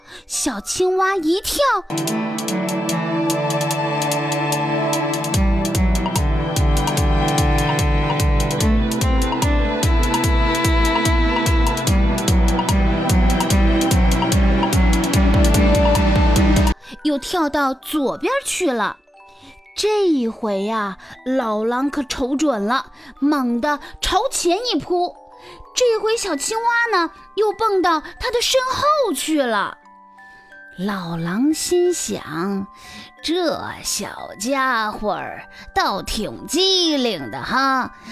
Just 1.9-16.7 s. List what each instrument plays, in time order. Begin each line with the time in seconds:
Already playing: supersaw synth B2 E3 G3 E4, string section E4 B4 G5
1.98 closed hi-hat
2.07 supersaw synth D3 A3, cello A3, closed hi-hat
2.14 string section D5
2.38 closed hi-hat
2.48 cello F#3, closed hi-hat
2.61 string section A5
2.69 closed hi-hat
2.89 cello E3, closed hi-hat
3.30 cello D3, closed hi-hat
3.50 closed hi-hat
3.61 closed hi-hat
3.71 closed hi-hat
4.02 closed hi-hat
4.12 closed hi-hat
4.32 closed hi-hat
4.52 closed hi-hat, swell
4.93 closed hi-hat
5.14 closed hi-hat
5.24 closed hi-hat
5.34 supersaw synth B2 E3 G3 E4, cello G3, kick, closed hi-hat, riser
5.63 string section B4, closed hi-hat
5.75 cello F#3, kick, closed hi-hat
5.93 string section G5, closed hi-hat
6.06 low woodblock
6.16 cello D3, kick, closed hi-hat, low woodblock
6.56 cello D3, kick, closed hi-hat
6.77 closed hi-hat
6.87 closed hi-hat, low woodblock
6.97 kick, closed hi-hat
7.28 closed hi-hat
7.38 kick, closed hi-hat
7.58 closed hi-hat
7.69 low woodblock
7.79 kick, closed hi-hat
8.10 low woodblock
8.20 kick, closed hi-hat
8.40 closed hi-hat
8.51 closed hi-hat
8.60 supersaw synth C3 A3 B3 E4, cello A3, kick, closed hi-hat
8.91 string section A5, closed hi-hat
9.01 cello C4, kick, closed hi-hat
9.22 closed hi-hat
9.32 low woodblock
9.42 cello D4, kick, closed hi-hat, low woodblock
9.83 cello E4, kick, closed hi-hat
10.03 closed hi-hat
10.14 closed hi-hat, low woodblock
10.24 kick, closed hi-hat
10.55 closed hi-hat
10.65 kick, closed hi-hat
10.85 closed hi-hat
10.96 low woodblock
11.05 kick, closed hi-hat
11.36 low woodblock
11.46 kick, closed hi-hat
11.67 closed hi-hat, low woodblock
11.77 closed hi-hat
11.87 supersaw synth B2 E3 G3, cello G3, string section E4, kick, closed hi-hat
12.18 closed hi-hat
12.25 cello F#3, string section G5, kick, closed hi-hat
12.48 closed hi-hat
12.59 low woodblock
12.69 cello G3, kick, closed hi-hat, low woodblock
13.09 cello F#3, kick, closed hi-hat
13.30 closed hi-hat
13.40 closed hi-hat, low woodblock
13.50 cello G3, kick, closed hi-hat
13.81 closed hi-hat
13.91 cello F#3, kick, closed hi-hat
14.12 closed hi-hat
14.22 low woodblock
14.32 cello G3, kick, closed hi-hat
14.63 low woodblock
14.73 cello F#3, kick, closed hi-hat
14.93 closed hi-hat
15.04 closed hi-hat
15.13 supersaw synth D3 A3, cello G3, kick, closed hi-hat
15.29 string section D5
15.33 string section A5, kick
15.44 closed hi-hat
15.54 cello G3, kick, closed hi-hat
15.75 kick, closed hi-hat
15.85 low woodblock
15.95 cello G3, kick, closed hi-hat, low woodblock
16.16 kick
16.36 cello G3, kick, closed hi-hat
16.56 kick, closed hi-hat
16.67 closed hi-hat, low woodblock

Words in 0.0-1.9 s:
小青蛙一跳